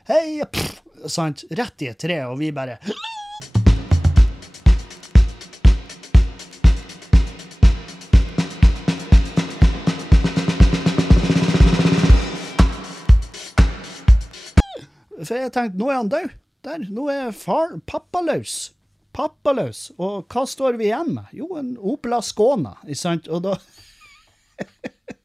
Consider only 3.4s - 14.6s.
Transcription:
3.41 closed hi-hat
3.54 closed hi-hat, mid tom
3.67 kick, snare, closed hi-hat, mid tom
3.91 closed hi-hat, mid tom
4.04 closed hi-hat, mid tom
4.16 kick, snare, closed hi-hat
4.42 closed hi-hat
4.54 closed hi-hat
4.66 kick, snare, closed hi-hat
4.79 closed hi-hat
4.90 closed hi-hat
5.03 closed hi-hat
5.15 kick, snare, closed hi-hat
5.28 closed hi-hat
5.41 closed hi-hat
5.53 closed hi-hat
5.65 kick, snare, closed hi-hat
5.90 closed hi-hat
6.03 closed hi-hat
6.15 kick, snare, closed hi-hat
6.39 closed hi-hat
6.53 closed hi-hat
6.64 kick, snare, closed hi-hat
6.76 closed hi-hat
6.89 closed hi-hat
7.02 closed hi-hat
7.13 kick, snare, closed hi-hat
7.27 closed hi-hat
7.39 closed hi-hat
7.51 closed hi-hat
7.63 kick, snare, closed hi-hat
7.88 closed hi-hat
8.01 closed hi-hat
8.13 kick, snare, closed hi-hat
8.38 snare, closed hi-hat
8.50 closed hi-hat
8.62 kick, snare, closed hi-hat
8.76 closed hi-hat
8.88 snare, closed hi-hat
8.99 closed hi-hat
9.12 kick, snare, closed hi-hat
9.25 closed hi-hat
9.37 snare, closed hi-hat
9.50 closed hi-hat
9.62 kick, snare, closed hi-hat
9.87 snare, closed hi-hat
9.99 closed hi-hat
10.12 kick, snare, closed hi-hat
10.24 snare
10.36 snare, closed hi-hat
10.48 snare, closed hi-hat
10.60 kick, snare, closed hi-hat
10.73 snare, closed hi-hat
10.86 snare, closed hi-hat
10.98 snare, closed hi-hat
11.10 kick, snare, closed hi-hat
11.17 snare
11.23 snare, closed hi-hat
11.30 snare
11.36 snare, closed hi-hat
11.42 snare
11.48 snare, closed hi-hat
11.54 snare
11.60 kick, snare, closed hi-hat
11.66 snare
11.73 snare
11.79 snare
11.85 snare, closed hi-hat
11.92 snare
11.97 snare, closed hi-hat
12.03 snare
12.09 kick, closed hi-hat, crash
12.22 closed hi-hat
12.35 open hi-hat
12.47 closed hi-hat
12.59 kick, snare, clap, closed hi-hat
12.72 closed hi-hat
12.84 open hi-hat
12.97 closed hi-hat
13.09 kick, closed hi-hat
13.22 closed hi-hat
13.34 open hi-hat
13.46 closed hi-hat
13.58 kick, snare, clap, closed hi-hat
13.84 open hi-hat
13.96 closed hi-hat
14.08 kick, closed hi-hat
14.21 closed hi-hat
14.33 open hi-hat
14.46 closed hi-hat

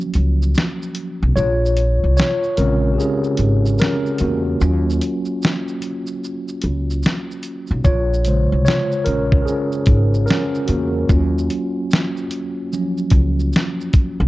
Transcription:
Already playing: F3 F#3 C#4
0.01 shaker
0.14 C#2, closed hi-hat, shaker
0.42 shaker
0.55 snare, shaker
0.82 shaker
0.95 closed hi-hat, shaker
1.23 B1
1.36 A#1 F4 C#5, shaker
1.65 shaker
1.77 closed hi-hat, shaker
2.04 C2
2.17 F4 C#5, snare, shaker
2.43 shaker
2.57 A#1 C#3 G#3 C4 C#4 A#4, closed hi-hat, shaker
2.94 G4
2.98 C#4 G#4, shaker
3.24 shaker
3.37 G#1, closed hi-hat, shaker
3.66 shaker
3.78 C#4 A#4, snare, shaker
4.06 shaker
4.18 E2 A#3 F#4, closed hi-hat, shaker
4.61 D#2 F#3 C#4 F4, shaker
4.90 shaker
5.01 closed hi-hat, shaker
5.25 shaker
5.42 snare, shaker
5.68 shaker
5.82 closed hi-hat, shaker
6.07 shaker
6.24 shaker
6.48 shaker
6.62 C#2, closed hi-hat, shaker
6.90 shaker
7.03 snare, shaker
7.31 shaker
7.43 closed hi-hat, shaker
7.67 B1, shaker
7.84 A#1 F4 C#5, kick, shaker
8.14 shaker
8.25 C#3 G#3 C5, closed hi-hat, shaker
8.52 C2
8.65 F4 C#5, snare, shaker
8.92 shaker
9.04 A#1 C#4 A#4, closed hi-hat, shaker
9.32 kick
9.42 G#4 A#4
9.47 C#4, shaker
9.72 shaker
9.86 G#1, kick, closed hi-hat, shaker
10.14 shaker
10.26 A#4, shaker
10.30 C#4, snare
10.55 shaker
10.66 E2 F#4, closed hi-hat, shaker
10.71 A#3
11.09 D#2 F#3 C#4 F4, kick, shaker
11.38 shaker
11.50 closed hi-hat, shaker
11.91 snare, shaker
12.17 shaker
12.31 closed hi-hat, shaker
12.73 F3 F#3 C#4, shaker
12.98 shaker
13.10 C#2, kick, closed hi-hat, shaker
13.39 shaker
13.53 snare, shaker
13.81 shaker
13.93 kick, closed hi-hat, shaker
14.20 B1

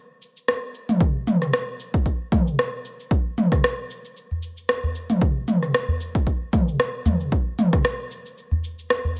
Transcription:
0.22 cabasa
0.37 cabasa
0.48 cross-stick, cabasa
0.75 cabasa
0.89 mid tom, cabasa
1.01 kick, cabasa
1.27 mid tom, cabasa
1.42 cross-stick, cabasa
1.53 cross-stick, cabasa
1.80 cabasa
1.94 kick, cabasa
2.06 kick, cabasa
2.32 kick, mid tom, cabasa
2.47 cabasa
2.59 cross-stick, cabasa
2.85 cabasa
3.00 cabasa
3.11 kick, cabasa
3.38 mid tom, cabasa
3.52 kick, cross-stick, cabasa
3.64 cross-stick, cabasa
3.90 cabasa
4.05 cabasa
4.17 cabasa
4.31 udu
4.43 cabasa
4.57 cabasa
4.69 cross-stick, cabasa
4.83 udu
4.95 cabasa
5.10 mid tom, cabasa
5.21 kick, cabasa
5.48 mid tom, cabasa
5.63 cross-stick, cabasa
5.74 cross-stick, cabasa
5.88 udu
6.01 cabasa
6.15 kick, cabasa
6.27 kick, cabasa
6.53 kick, mid tom, cabasa
6.68 cabasa
6.80 cross-stick, cabasa
7.06 mid tom, udu, cabasa
7.20 cabasa
7.32 kick, cabasa
7.59 mid tom, cabasa
7.73 kick, cross-stick, cabasa
7.85 cross-stick, cabasa
8.11 cabasa
8.26 cabasa
8.38 cabasa
8.51 udu
8.64 cabasa
8.79 cabasa
8.90 cross-stick, cabasa
9.05 udu

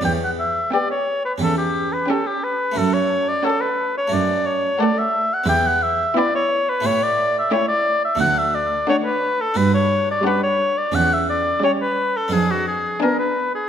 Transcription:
0.01 E2 B3 G4 G5
0.24 F#5
0.39 E5
0.72 B3 G4 D5 G5
0.91 C#5
1.25 B4
1.38 E2 C#4 G4
1.43 A4
1.58 G4
1.93 B4
2.08 C#4 G4 A4 G5
2.27 G4
2.44 B4
2.72 A3 C#4 F#4
2.76 F#2 A4
2.93 C#5
3.29 D5
3.44 C#4 A4 F#5
3.61 B4
3.97 C#5
4.07 A3 F#4
4.12 F#2 D5
4.46 C#5
4.80 A3 A4 D5 F#5
4.99 E5
5.34 F#5
5.44 B3 E4 G4
5.48 E2 G5
5.67 F#5
5.83 E5
6.16 B3 E4 D5 G5
6.35 C#5
6.69 B4
6.80 A3 E4 G4
6.85 A2 C#5
7.03 D5
7.39 E5
7.52 A3 E4 C#5 G5
7.69 D5
8.05 E5
8.15 A3 D4 F#4
8.20 D2 F#5
8.38 E5
8.55 D5
8.89 A3 D4 C#5 F#5
9.05 B4
9.41 A4
9.54 G2 D4 F#4 B4
9.74 C#5
10.11 D5
10.25 G3 D4 B4 F#5
10.43 C#5
10.78 D5
10.92 E2 C#4 G4 F#5
11.13 E5
11.30 D5
11.62 G3 C#4 C#5 G5
11.82 B4
12.17 A4
12.28 F2 B3 D4 G#4
12.32 F2 G#4
12.51 F#4
12.68 G#4
13.01 B3 D4 A#4 G#5
13.19 B4
13.55 G#4

